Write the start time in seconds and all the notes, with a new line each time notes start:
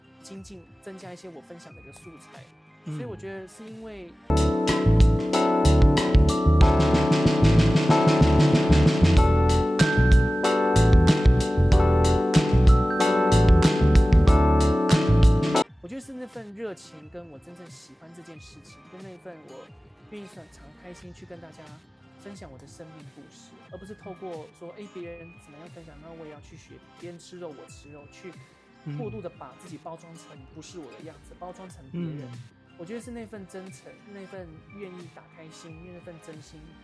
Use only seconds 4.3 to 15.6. Already playing: D2 F#3 C4 D4 E4 A4 E6
4.37 closed hi-hat
4.68 muted fingered electric bass stroke, cross-stick, closed hi-hat
4.86 A1
5.00 kick, closed hi-hat
5.19 cross-stick
5.33 F#3 C4 D4 E4 A4, closed hi-hat
5.65 D2, closed hi-hat
5.82 D3, kick
5.97 muted fingered electric bass stroke, cross-stick, closed hi-hat
6.15 D2, kick
6.29 D6, closed hi-hat
6.46 D#2
6.61 D2 F#3 C4 D4 E4 A4, kick, snare
6.79 snare
6.93 snare
7.11 snare
7.25 muted fingered electric bass stroke, snare
7.42 A1, snare
7.58 snare
7.75 snare
7.89 F#3 C4 D4 E4 A4, snare
8.07 snare
8.21 D2, snare
8.38 D3, snare
8.52 muted fingered electric bass stroke, snare
8.69 D2, snare
8.86 snare
9.02 F2, snare
9.17 E1 F#3 B3 D4 F#4 A4, kick, closed hi-hat
9.23 G3
9.49 closed hi-hat
9.79 G6, muted fingered electric bass stroke, snare, clap, closed hi-hat
9.98 B1
10.12 kick, closed hi-hat
10.43 G3 B3 D4 F#4 A4, closed hi-hat
10.76 A1, closed hi-hat
10.93 E2, kick
11.08 muted fingered electric bass stroke, snare, clap, closed hi-hat
11.26 B1, kick
11.40 closed hi-hat
11.57 F1
11.72 E1 G3 B3 D4 F#4 G4, kick, closed hi-hat
11.80 A4
12.05 closed hi-hat
12.35 muted fingered electric bass stroke, snare, clap, closed hi-hat
12.53 B1
12.67 E6, kick, closed hi-hat
12.91 G6
12.99 F#3 B3 D4 F#4 A4, closed hi-hat
13.06 G3
13.32 A1, closed hi-hat
13.48 E2, kick
13.64 muted fingered electric bass stroke, snare, clap, closed hi-hat
13.81 D2
13.95 kick, closed hi-hat
14.13 D#2, kick
14.27 D2 F#3 C4 D4 E4 A4 D6, kick, closed hi-hat
14.60 closed hi-hat
14.90 muted fingered electric bass stroke, snare, clap, closed hi-hat
15.09 A1
15.23 kick, closed hi-hat
15.42 snare
15.54 F#3 C4 D4 E4 A4, closed hi-hat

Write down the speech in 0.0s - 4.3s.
精进，增加一些我分享的一个素材。所以我觉得是因为，